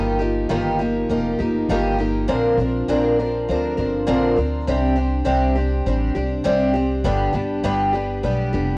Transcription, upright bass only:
0.00 0.46 G1 medium
0.50 1.06 G1 medium
1.10 1.37 F1 medium
1.40 1.67 G1 medium
1.69 2.25 G1 medium
2.29 2.56 A#1 medium
2.57 2.85 A#1 medium
2.88 3.44 A#1 medium
3.49 3.76 D2 medium
3.78 4.05 G1 medium
4.08 4.36 A#1 medium
4.37 4.65 D2 medium
4.68 5.23 C2 medium
5.27 5.82 C2 medium
5.86 6.14 A1 medium
6.16 6.43 C2 medium
6.46 7.06 C2 medium
7.04 7.32 G1 medium
7.34 7.62 G1 medium
7.64 8.19 G1 medium
8.23 8.51 B1 medium
8.54 8.77 F1 medium

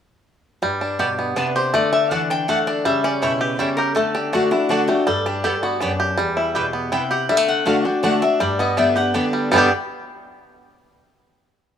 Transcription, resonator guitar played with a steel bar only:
1.36 1.55 B4 medium
1.56 1.73 C5 medium
1.75 1.92 D5 medium
1.93 2.11 E5 medium
2.11 2.29 F#5 medium
2.31 2.48 G5 loud
2.48 2.67 F#5 medium
2.67 2.85 D5 medium
2.86 3.04 E5 medium
3.04 3.22 D5 medium
3.23 3.42 C#5 medium
3.42 3.59 B4 medium
3.59 3.77 C#5 loud
3.77 3.94 A#4 medium
3.95 4.14 A4 medium
4.15 4.32 G4 medium
4.33 4.51 F#4 medium
4.51 4.69 E4 medium
4.69 4.87 F#4 medium
4.88 5.06 G4 medium
5.07 5.25 A4 medium
5.26 5.44 G4 medium
5.44 5.62 A4 medium
5.63 5.81 F#4 medium
5.81 5.93 G4 medium
6.92 7.11 G5 medium
7.11 7.29 F#5 medium
7.29 7.48 E5 medium
7.48 7.66 F#5 loud
7.67 7.85 F5 medium
7.85 8.03 G5 loud
8.04 8.22 F#5 medium
8.22 8.40 E5 loud
8.40 8.59 D5 medium
8.60 8.77 D#5 medium
8.78 8.96 E5 medium
8.97 9.15 F#5 medium
9.15 9.27 G5 medium
9.53 9.70 G5 medium

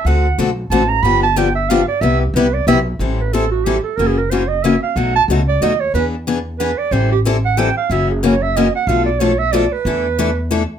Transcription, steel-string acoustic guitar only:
0.06 0.26 D3 medium
0.06 0.26 A3 medium
0.06 0.26 C4 medium
0.06 0.26 F#4 medium
0.06 0.26 A4 medium
0.39 0.49 D3 medium
0.39 0.49 A3 medium
0.39 0.49 C4 medium
0.39 0.49 F#4 loud
0.39 0.50 A4 loud
0.72 0.82 D3 medium
0.72 0.82 A3 medium
0.72 0.82 C4 loud
0.72 0.82 F#4 loud
0.72 0.82 A4 medium
1.04 1.24 D3 medium
1.04 1.24 F3 medium
1.04 1.24 B3 medium
1.04 1.24 D4 medium
1.04 1.24 G4 medium
1.36 1.47 D3 medium
1.36 1.47 F3 medium
1.36 1.47 B3 loud
1.36 1.47 D4 loud
1.36 1.48 G4 loud
1.70 1.80 D3 medium
1.70 1.80 F3 loud
1.70 1.80 B3 loud
1.70 1.81 D4 loud
1.70 1.81 G4 loud
2.02 2.22 C3 medium
2.02 2.22 G3 medium
2.02 2.22 B3 medium
2.02 2.22 E4 medium
2.02 2.22 G4 medium
2.36 2.46 C3 medium
2.36 2.46 G3 medium
2.36 2.46 B3 medium
2.36 2.46 E4 loud
2.36 2.46 G4 loud
2.68 2.78 C3 medium
2.68 2.78 G3 loud
2.68 2.78 B3 medium
2.68 2.78 E4 loud
2.68 2.78 G4 loud
3.00 3.20 E3 medium
3.00 3.20 G3 medium
3.00 3.20 C4 medium
3.00 3.20 E4 medium
3.00 3.20 A4 medium
3.33 3.44 E3 medium
3.33 3.43 G3 medium
3.33 3.44 C4 medium
3.33 3.44 E4 medium
3.33 3.44 A4 medium
3.66 3.76 E3 medium
3.66 3.76 G3 medium
3.66 3.76 C4 medium
3.66 3.77 E4 medium
3.66 3.77 A4 medium
3.99 4.18 C#3 medium
3.99 4.18 E3 medium
3.99 4.19 A#3 medium
3.99 4.19 C#4 medium
3.99 4.19 F#4 medium
4.31 4.42 C#3 medium
4.31 4.42 E3 medium
4.31 4.42 A#3 medium
4.31 4.42 C#4 medium
4.31 4.42 F#4 medium
4.64 4.74 C#3 medium
4.64 4.74 E3 medium
4.64 4.74 A#3 medium
4.64 4.75 C#4 medium
4.64 4.75 F#4 medium
4.96 5.16 B2 medium
4.96 5.16 F#3 medium
4.96 5.16 A3 medium
4.96 5.16 D#4 medium
4.96 5.17 F#4 medium
5.30 5.40 B2 medium
5.30 5.40 F#3 medium
5.30 5.40 A3 medium
5.30 5.40 D#4 medium
5.30 5.41 F#4 loud
5.62 5.72 B2 medium
5.62 5.72 F#3 medium
5.62 5.72 A3 loud
5.62 5.72 D#4 medium
5.62 5.73 F#4 medium
5.95 6.14 E3 medium
5.95 6.14 B3 medium
5.95 6.15 D4 medium
5.95 6.15 G#4 medium
6.27 6.37 E3 medium
6.27 6.38 B3 medium
6.27 6.38 D4 medium
6.27 6.38 G#4 loud
6.60 6.70 E3 medium
6.60 6.70 B3 medium
6.60 6.70 D4 medium
6.60 6.71 G#4 medium
6.92 7.12 E3 medium
6.92 7.12 G3 medium
6.92 7.12 C4 medium
6.92 7.12 E4 medium
6.92 7.12 A4 medium
7.25 7.36 E3 medium
7.25 7.36 G3 medium
7.25 7.36 C4 loud
7.25 7.36 E4 loud
7.25 7.36 A4 medium
7.57 7.68 E3 loud
7.57 7.68 G3 medium
7.57 7.68 C4 medium
7.57 7.68 E4 loud
7.57 7.69 A4 medium
7.91 8.10 C#3 medium
7.91 8.10 E3 medium
7.91 8.10 A#3 medium
7.91 8.11 C#4 medium
7.91 8.11 F#4 medium
8.23 8.33 C#3 medium
8.23 8.34 E3 medium
8.23 8.34 A#3 medium
8.23 8.34 C#4 loud
8.23 8.34 F#4 medium
8.56 8.66 C#3 medium
8.56 8.67 E3 medium
8.56 8.67 A#3 loud
8.56 8.67 C#4 medium
8.56 8.67 F#4 medium
8.89 9.08 B2 medium
8.89 9.08 F3 medium
8.89 9.08 A3 medium
8.89 9.08 D4 medium
8.89 9.09 A4 medium
9.20 9.31 B2 medium
9.20 9.31 F3 medium
9.20 9.31 A3 medium
9.20 9.31 D4 medium
9.20 9.32 A4 medium
9.53 9.64 B2 loud
9.53 9.64 F3 loud
9.53 9.64 A3 loud
9.53 9.64 D4 loud
9.53 9.64 A4 loud
9.86 10.06 E3 medium
9.86 10.06 A3 medium
9.86 10.06 D4 medium
9.86 10.06 E4 medium
9.86 10.06 A4 medium
10.19 10.29 E3 medium
10.19 10.29 A3 medium
10.19 10.29 D4 medium
10.19 10.30 E4 medium
10.19 10.30 A4 loud
10.51 10.61 E3 medium
10.51 10.62 A3 medium
10.51 10.62 D4 medium
10.51 10.62 E4 medium
10.51 10.62 A4 loud

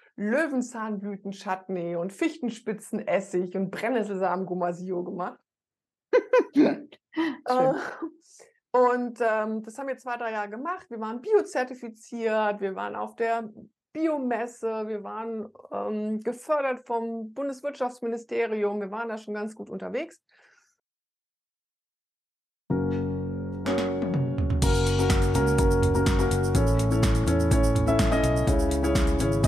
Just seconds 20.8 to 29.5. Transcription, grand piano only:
22.70 24.59 F#1 soft
22.70 24.59 F#2 soft
22.70 23.49 A#3 medium
22.70 23.49 C#4 soft
22.70 23.49 F#4 soft
22.70 23.49 A#4 medium
23.65 24.44 A#3 medium
23.65 24.45 C#4 medium
23.65 24.45 F#4 medium
23.65 24.45 C#5 medium
24.63 24.92 A#3 medium
24.63 24.92 C#4 medium
24.63 24.92 F#4 medium
24.63 24.93 A#4 medium
24.99 25.28 A#3 medium
24.99 25.28 C#4 medium
24.99 25.28 F#4 medium
24.99 25.29 A#4 medium
25.34 25.54 A#3 medium
25.34 25.54 C#4 medium
25.34 25.55 F#4 medium
25.34 25.55 A#4 medium
25.58 25.88 A#3 medium
25.58 25.88 C#4 medium
25.58 25.88 F#4 medium
25.58 25.89 A#4 medium
25.94 26.14 A#3 medium
25.94 26.15 C#4 medium
25.94 26.15 F#4 medium
25.94 26.15 A#4 medium
26.18 26.48 A#3 medium
26.18 26.48 C#4 medium
26.18 26.48 F#4 medium
26.18 26.49 A#4 medium
26.55 27.23 A2 medium
26.55 26.85 C#4 medium
26.55 26.85 E4 medium
26.55 26.85 A4 medium
26.55 26.85 C#5 medium
26.91 27.20 C#4 medium
26.91 27.21 E4 medium
26.91 27.21 A4 medium
26.91 27.21 C#5 medium
27.27 27.47 C#4 medium
27.27 27.47 E4 medium
27.27 27.47 A4 medium
27.27 27.47 C#5 medium
27.52 27.81 C#4 medium
27.52 27.81 E4 medium
27.52 27.81 A4 medium
27.52 27.81 C#5 medium
27.86 28.06 C#4 medium
27.86 28.07 E4 medium
27.86 28.07 A4 medium
27.86 28.07 E5 medium
28.11 28.41 C#4 medium
28.11 28.41 E4 medium
28.11 28.41 A4 medium
28.11 28.41 D#5 medium
28.47 29.15 C#3 medium
28.47 28.77 C#4 medium
28.47 28.77 E4 medium
28.47 28.77 G#4 medium
28.47 28.77 C#5 medium
28.83 29.13 C#4 medium
28.83 29.13 E4 medium
28.83 29.13 G#4 medium
28.83 29.13 C#5 medium
29.20 29.39 C#4 medium
29.20 29.40 E4 medium
29.20 29.40 G#4 medium
29.20 29.40 C#5 medium
29.43 29.47 C#4 medium
29.43 29.47 E4 medium
29.43 29.47 G#4 medium

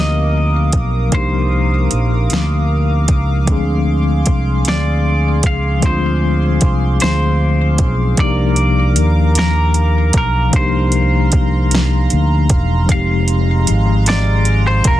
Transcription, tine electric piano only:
0.00 1.07 F3 medium
0.00 1.07 A#3 medium
0.00 1.08 C4 medium
0.00 1.09 D#4 medium
0.00 1.10 G4 medium
1.09 3.42 F3 medium
1.09 3.43 A#3 medium
1.09 3.44 D4 medium
1.15 3.45 D#4 medium
1.15 3.46 G4 medium
3.44 3.52 E3 medium
3.44 5.78 G#3 medium
3.44 5.79 C4 medium
3.50 5.78 F3 medium
3.50 5.80 D4 medium
3.50 5.81 G#4 medium
5.79 8.12 F3 medium
5.79 8.13 G#3 medium
5.79 8.14 C4 medium
5.85 8.15 D4 medium
5.85 8.16 F4 medium
8.15 10.48 F3 medium
8.15 10.49 A#3 medium
8.15 10.50 D4 medium
8.21 10.51 D#4 medium
8.21 10.52 G4 medium
10.50 12.83 F3 medium
10.50 12.84 A#3 medium
10.50 12.85 D4 medium
10.56 12.86 D#4 medium
10.56 12.87 G4 medium
12.86 14.99 F3 medium
12.86 14.99 G#3 medium
12.86 14.99 C4 medium
12.94 14.99 G4 medium

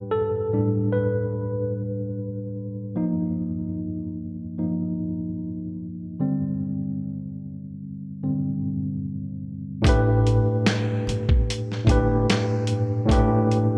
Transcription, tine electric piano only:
0.00 0.52 A2 soft
0.00 0.52 G3 soft
0.00 0.53 D4 medium
0.00 0.16 B4 loud
0.11 0.95 A4 medium
0.53 2.92 A2 medium
0.53 2.92 G3 soft
0.53 2.92 D4 medium
0.93 2.91 B4 medium
2.96 3.51 F3 medium
2.96 3.51 A#3 soft
2.96 3.52 D#4 medium
4.58 4.94 F3 soft
4.58 4.95 A#3 soft
4.58 4.95 D#4 soft
6.20 8.22 D3 medium
6.20 8.22 G3 medium
6.20 8.23 C4 medium
8.23 8.59 D3 soft
8.23 8.59 G3 soft
8.23 8.60 C4 soft
9.82 10.93 A2 medium
9.82 10.94 A3 medium
9.82 10.95 D4 medium
9.87 10.96 G4 medium
9.87 10.97 B4 loud
11.84 12.67 A2 medium
11.84 12.68 A3 medium
11.84 12.69 D4 medium
11.89 12.70 G4 medium
11.89 12.70 B4 loud
13.06 13.78 A2 loud
13.06 13.78 A3 medium
13.06 13.78 D4 medium
13.11 13.78 G4 medium
13.11 13.78 B4 medium

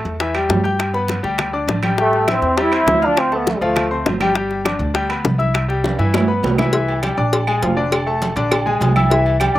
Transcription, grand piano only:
0.00 0.15 A3 medium
0.00 0.15 A4 medium
0.00 0.15 A5 medium
0.20 0.32 E3 medium
0.20 0.32 E4 medium
0.20 0.33 E5 medium
0.35 0.59 G3 medium
0.35 0.59 G4 medium
0.35 0.59 G5 medium
0.64 0.88 G4 medium
0.64 0.89 G5 medium
0.64 0.89 G6 medium
0.94 1.18 B3 medium
0.94 1.18 B4 medium
0.94 1.19 B5 medium
1.23 1.48 G3 medium
1.23 1.48 G4 medium
1.23 1.48 G5 medium
1.53 1.78 D4 medium
1.53 1.78 D5 medium
1.53 1.78 D6 medium
1.83 1.95 G3 medium
1.83 1.95 G4 medium
1.83 1.96 G5 medium
1.97 2.22 G3 medium
1.97 2.22 G4 medium
1.97 2.23 G5 medium
2.27 2.52 E4 medium
2.27 2.52 E5 medium
2.27 2.52 E6 medium
2.57 2.69 G3 medium
2.57 2.70 G4 medium
2.57 2.70 G5 medium
2.71 2.96 C4 medium
2.71 2.96 C5 medium
2.71 2.97 C6 medium
3.02 3.26 F4 medium
3.02 3.26 F5 medium
3.02 3.27 F6 medium
3.32 3.56 A3 medium
3.32 3.56 A4 medium
3.32 3.56 A5 medium
3.61 3.86 F3 loud
3.61 3.86 F4 medium
3.61 3.86 F5 medium
3.91 4.15 C4 medium
3.91 4.15 C5 medium
3.91 4.16 C6 medium
4.20 4.33 G3 medium
4.20 4.33 G4 medium
4.20 4.33 G5 loud
4.35 4.59 G3 medium
4.35 4.60 G4 medium
4.35 4.60 G5 medium
4.64 4.89 D4 medium
4.64 4.90 D5 medium
4.64 4.90 D6 medium
4.94 5.07 G3 medium
4.94 5.07 G4 medium
4.94 5.07 G5 medium
5.09 5.34 B3 medium
5.09 5.34 B4 medium
5.09 5.34 B5 medium
5.38 5.63 E4 medium
5.38 5.64 E5 medium
5.38 5.64 E6 medium
5.68 5.93 G3 medium
5.68 5.93 G4 medium
5.68 5.94 G5 medium
5.98 6.23 E3 medium
5.98 6.23 E4 medium
5.98 6.24 E5 medium
6.28 6.52 B3 medium
6.28 6.53 B4 medium
6.28 6.53 B5 medium
6.58 6.71 E3 medium
6.58 6.71 E4 medium
6.58 6.71 E5 medium
6.73 6.98 E3 medium
6.73 6.98 E4 medium
6.73 6.98 E5 medium
7.03 7.15 G3 medium
7.03 7.15 G4 medium
7.03 7.15 G5 medium
7.17 7.42 D4 medium
7.17 7.42 D5 medium
7.17 7.42 D6 medium
7.47 7.59 G#3 medium
7.47 7.60 G#4 medium
7.47 7.60 G#5 medium
7.62 7.74 F3 medium
7.62 7.74 F4 medium
7.62 7.74 F5 medium
7.76 8.01 D3 medium
7.76 8.01 D4 medium
7.76 8.01 D5 medium
8.06 8.31 A3 medium
8.06 8.31 A4 medium
8.06 8.31 A5 medium
8.36 8.60 D3 medium
8.36 8.61 D4 loud
8.36 8.61 D5 medium
8.66 8.90 G#3 medium
8.66 8.90 G#4 medium
8.66 8.91 G#5 medium
8.96 9.08 E4 medium
8.96 9.08 E5 medium
8.96 9.08 E6 medium
9.10 9.35 E3 medium
9.10 9.35 E4 medium
9.10 9.35 E5 medium
9.40 9.52 G3 medium
9.40 9.53 G4 medium
9.40 9.53 G5 medium
9.55 9.59 D4 medium
9.55 9.59 D5 medium

